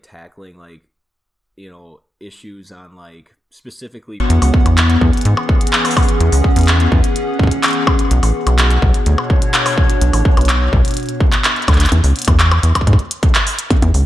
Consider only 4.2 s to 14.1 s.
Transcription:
Already playing: B3 C#5 F#5
4.30 E2 E3, closed hi-hat
4.42 C#2, open hi-hat, percussion blips
4.50 C#4 G#4, kick
4.66 E2, closed hi-hat, percussion blips
4.78 clap, closed hi-hat
4.90 closed hi-hat
5.01 E2, kick
5.13 closed hi-hat
5.17 closed hi-hat
5.21 G#2, closed hi-hat
5.25 closed hi-hat
5.37 percussion blips
5.49 kick
5.61 closed hi-hat
5.67 closed hi-hat
5.73 clap
5.85 open hi-hat, percussion blips
5.91 open hi-hat
5.97 kick, open hi-hat, percussion blips
6.03 open hi-hat
6.09 closed hi-hat
6.20 E2, closed hi-hat
6.32 C#2, open hi-hat
6.44 kick
6.56 E2, closed hi-hat
6.59 closed hi-hat
6.61 closed hi-hat
6.63 closed hi-hat
6.66 clap, closed hi-hat
6.68 closed hi-hat
6.80 closed hi-hat
6.92 E2, kick
7.04 closed hi-hat
7.16 closed hi-hat
7.39 kick
7.43 kick
7.47 kick
7.51 closed hi-hat
7.63 clap, closed hi-hat
7.66 closed hi-hat
7.71 closed hi-hat
7.73 closed hi-hat
7.87 kick, percussion blips
7.99 closed hi-hat
8.11 B1 B2, closed hi-hat
8.19 A1 D4
8.23 open hi-hat, percussion blips
8.35 C#5
8.47 B1, closed hi-hat, percussion blips
8.59 clap, closed hi-hat
8.71 closed hi-hat
8.82 B1, kick
8.94 closed hi-hat
9.06 D2, closed hi-hat
9.18 percussion blips
9.30 kick
9.42 closed hi-hat
9.54 clap, closed hi-hat
9.66 open hi-hat, percussion blips
9.78 kick
9.90 closed hi-hat
10.01 B1, closed hi-hat
10.13 A1, open hi-hat, percussion blips
10.25 kick
10.37 B1, closed hi-hat, percussion blips
10.41 closed hi-hat
10.45 clap, closed hi-hat
10.49 closed hi-hat
10.73 B1, kick
10.85 closed hi-hat
10.88 closed hi-hat
10.91 closed hi-hat
10.94 closed hi-hat
10.97 closed hi-hat
11.00 closed hi-hat
11.03 closed hi-hat
11.06 closed hi-hat
11.09 closed hi-hat
11.20 kick
11.32 clap, closed hi-hat
11.44 clap, closed hi-hat
11.56 closed hi-hat
11.62 closed hi-hat
11.68 D2, kick, clap, closed hi-hat, percussion blips
11.72 clap, closed hi-hat
11.76 clap
11.80 clap, closed hi-hat
11.84 clap, closed hi-hat
11.88 clap, closed hi-hat, percussion blips
11.92 E2
12.04 C#2, open hi-hat
12.16 closed hi-hat
12.19 closed hi-hat
12.22 closed hi-hat
12.25 E2, kick, closed hi-hat, percussion blips
12.40 clap, closed hi-hat
12.52 closed hi-hat, percussion blips
12.63 E2, closed hi-hat
12.75 kick, closed hi-hat, percussion blips
12.81 kick
12.87 G#2, kick, closed hi-hat
12.93 kick
12.99 closed hi-hat
13.11 closed hi-hat
13.23 kick, closed hi-hat
13.35 clap, closed hi-hat
13.47 open hi-hat
13.59 closed hi-hat
13.70 kick, closed hi-hat, percussion blips
13.82 E2, closed hi-hat, percussion blips
13.94 C#2, open hi-hat

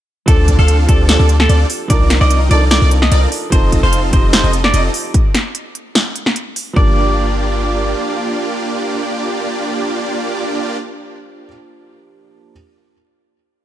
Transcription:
0.26 D2 F3 C4 D4 F4 A4 D5, kick, closed hi-hat
0.30 A4
0.48 kick, closed hi-hat
0.59 D2 C4 D4 F4 A4 F5
0.68 closed hi-hat
0.87 D2 F3 C4 D4 F4 G4 A4 D5, kick, closed hi-hat
1.09 A4, snare, closed hi-hat
1.19 D2 C4 D4 F4 A4 D5
1.29 closed hi-hat
1.40 A4, snare
1.49 D2 C4 D4 F4 A4 D5, closed hi-hat
1.70 open hi-hat
1.88 C2 F3 C4 D4 D#4 F4 A#4 D5, kick, closed hi-hat
2.10 snare, closed hi-hat
2.21 C2 C4 D#4 F4 A#4 D5 D#5
2.30 closed hi-hat
2.49 C2 F3 C4 D4 D#4 F4 A4 A#4 D5, closed hi-hat
2.71 D5, snare, closed hi-hat
2.82 C2 C4 D#4 F4 A#4 D5
2.91 closed hi-hat
3.02 D#5, snare
3.12 C2 C4 D#4 F4 A#4 D5, closed hi-hat
3.32 open hi-hat
3.50 F1 F3 C4 D#4 F4 A4 C5 D#5, kick, closed hi-hat
3.54 A4
3.72 kick, closed hi-hat
3.83 F1 C4 D#4 F4 A4 C5 F5
3.93 closed hi-hat
4.11 F1 F3 C4 D#4 G4 C5 D#5, kick, closed hi-hat
4.33 C5, snare, closed hi-hat
4.44 F1 C4 D#4 F4 A4 D#5
4.53 closed hi-hat
4.64 D5, snare
4.74 F1 C4 D#4 F4 A4 D#5, closed hi-hat
4.94 open hi-hat
5.14 kick, closed hi-hat
5.35 snare, closed hi-hat
5.55 closed hi-hat
5.75 closed hi-hat
5.95 snare, closed hi-hat
6.16 closed hi-hat
6.26 snare
6.36 closed hi-hat
6.56 open hi-hat
6.73 G1 F3 A#3 D4 F4 G4 D5, kick
6.79 G4

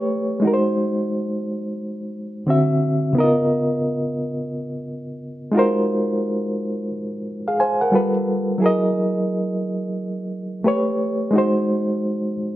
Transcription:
Already playing: A3 G4 B4 C#5
0.40 G#3 D#4
0.45 F#4 A#4
0.54 C5
2.47 D3 C4 F#4 E5
3.13 C#3 B3 D#4
3.19 A#4 D#5
3.23 F4
5.52 G#3 D#4 F4
5.56 F#4 A#4 C5
7.48 G#4 F5
7.60 C5 G#5
7.81 A#4 F#5
7.92 G3 F4 A4 B4
8.58 F#3 E4 G#4
8.64 A#4 D#5
10.64 A3 G4 B4 C#5
11.31 G#3 D#4
11.36 F#4 C5

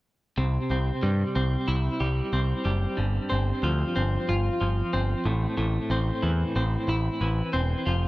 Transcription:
0.38 C2 C3
0.70 C2 C4
1.03 G2 G3
1.35 C2 C4
1.68 C2 E4
2.00 C2 G3
2.33 C2 C4
2.65 F#1 G3
2.97 G1 G2
3.30 G1 C4
3.63 D2 F3
3.96 G1 C4
4.29 G1 F4
4.61 G1 F3
4.93 G1 C4
5.26 A1 A2
5.57 A1 A2
5.90 A1 C4
6.23 E2 E3
6.56 A1 C4
6.88 A1 E4
7.21 A1 E3
7.53 E1 C4
7.86 F1 F3

